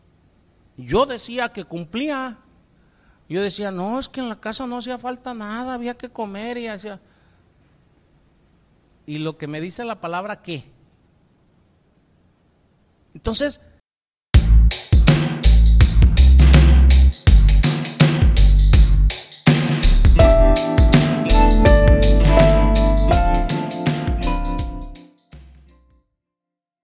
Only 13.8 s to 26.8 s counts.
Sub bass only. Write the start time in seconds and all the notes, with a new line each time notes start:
14.34 A1
15.44 A1
16.17 C2
17.27 G1
18.37 G1
19.83 D1
20.20 E1
21.30 E1
21.66 G1
23.13 D1
24.23 D1
25.33 C2
25.69 B1